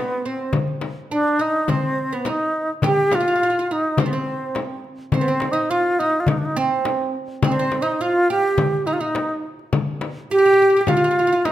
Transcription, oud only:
0.00 0.22 B3 medium
0.26 0.52 C4 medium
1.11 1.39 D4 medium
1.39 1.68 D#4 medium
1.69 2.13 C4 medium
2.13 2.27 B3 medium
2.26 2.66 D#4 medium
2.84 3.12 G4 medium
3.12 3.19 F4 medium
3.20 3.27 F4 medium
3.28 3.34 F4 medium
3.35 3.42 F4 soft
3.43 3.49 F4 medium
3.50 3.57 F4 medium
3.59 3.66 F4 medium
3.71 3.99 D#4 medium
4.00 4.06 C4 medium
4.06 4.13 B3 medium
4.13 4.81 C4 medium
5.14 5.21 C4 medium
5.21 5.28 B3 medium
5.28 5.53 C4 medium
5.53 5.70 D#4 medium
5.71 5.98 F4 medium
6.00 6.20 D#4 medium
6.56 7.10 C4 medium
7.44 7.51 C4 medium
7.52 7.58 D4 medium
7.59 7.82 C4 medium
7.82 8.00 D#4 medium
8.01 8.30 F4 medium
8.30 8.86 G4 medium
8.87 8.99 D#4 medium
9.01 9.41 D#4 medium
10.31 10.37 G4 medium
10.38 10.44 G4 medium
10.45 10.52 G4 medium
10.53 10.61 G4 medium
10.62 10.69 G4 medium
10.70 10.75 G4 medium
10.77 10.84 G4 medium
10.88 10.96 F4 medium
10.97 11.03 F4 medium
11.04 11.10 F4 medium
11.11 11.18 F4 medium
11.19 11.26 F4 medium
11.27 11.31 F4 medium
11.32 11.40 F4 medium
11.45 11.52 D#4 medium

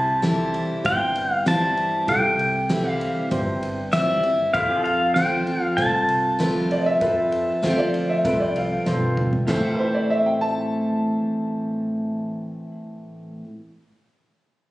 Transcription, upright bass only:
0.00 0.58 C2 loud
0.84 1.81 G1 medium
2.08 3.05 C2 medium
3.31 4.28 G1 medium
4.54 5.51 F2 medium
5.78 6.75 C2 medium
7.01 7.50 F2 medium
7.63 8.15 D2 medium
8.25 8.77 C2 medium
8.86 9.38 B1 medium
9.48 13.40 A1 medium

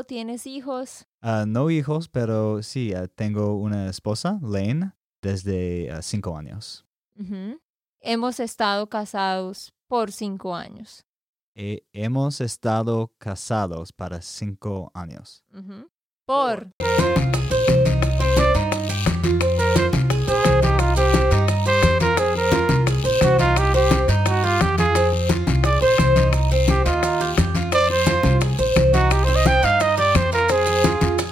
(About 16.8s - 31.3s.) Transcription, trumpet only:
16.82 17.01 A#4 medium
17.00 17.17 C5 medium
18.19 18.40 C5 medium
18.38 18.55 D5 medium
19.58 19.74 A#4 medium
19.77 19.87 C5 medium
20.28 20.60 G#4 medium
20.63 20.81 G4 medium
20.79 20.95 F4 medium
20.96 21.45 G4 medium
21.67 21.99 C5 loud
22.01 22.20 A#4 medium
22.19 22.36 G#4 medium
22.37 22.84 A#4 medium
23.24 23.39 F#4 medium
23.39 23.60 F4 medium
23.58 23.75 G4 medium
23.75 24.07 G4 medium
24.28 24.46 F#4 medium
24.44 24.63 F4 medium
24.61 24.78 G4 medium
24.78 25.10 G#4 medium
25.65 25.81 D5 medium
25.82 26.30 C5 medium
26.69 26.84 G4 medium
26.85 27.34 F4 medium
27.73 27.89 D5 loud
27.90 28.38 C5 medium
28.93 29.13 F#4 medium
29.12 29.26 G4 medium
29.24 29.37 C5 medium
29.35 29.48 D#5 medium
29.47 29.66 G5 loud
29.64 29.83 F5 medium
29.82 29.97 D#5 medium
29.98 30.18 D5 loud
30.16 30.32 C5 medium
30.33 30.53 A#4 loud
30.52 31.20 G#4 medium

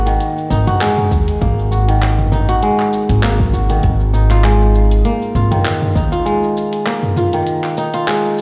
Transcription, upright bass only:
0.00 0.16 G#1 loud
0.51 0.64 G#1 medium
1.11 1.25 D#2 medium
1.42 2.59 G#1 loud
3.09 3.80 G#1 loud
3.84 5.01 G#1 loud
5.35 5.49 G#1 medium
5.96 6.10 D#2 medium

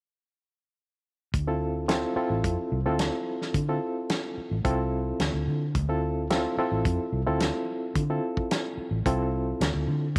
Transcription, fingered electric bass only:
1.34 2.04 D2 medium
2.16 muted fingered electric bass stroke soft
2.30 2.42 A1 medium
2.44 2.56 F2 medium
2.72 2.83 C2 medium
2.86 3.09 D2 medium
3.54 3.77 D3 medium
4.37 muted fingered electric bass stroke soft
4.51 4.63 A1 medium
4.65 5.11 C2 medium
5.20 5.31 D2 medium
5.34 5.45 D2 medium
5.47 5.76 D3 medium
5.75 6.45 D2 medium
6.57 muted fingered electric bass stroke soft
6.72 6.83 A1 medium
6.85 6.97 F2 medium
7.12 7.24 C2 medium
7.27 7.50 D2 medium
7.95 8.19 D3 medium
8.77 muted fingered electric bass stroke soft
8.91 9.03 A1 medium
9.06 9.52 C2 medium
9.61 9.72 D2 medium
9.75 9.86 D2 medium
9.88 10.18 D3 medium

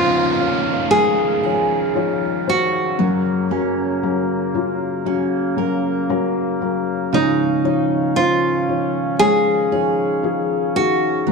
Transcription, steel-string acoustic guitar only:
0.00 2.99 C#3 medium
0.00 3.10 D#4 soft
0.92 2.98 G#3 soft
1.43 3.10 G#4 medium
2.99 7.13 F#3 medium
3.51 5.06 C#4 soft
5.06 7.65 C#4 soft
5.58 7.24 A#4 soft
7.13 11.27 C#3 medium
7.65 11.32 D#4 soft
9.20 11.26 G#3 medium
9.72 11.32 G#4 soft
11.27 11.32 F#3 medium

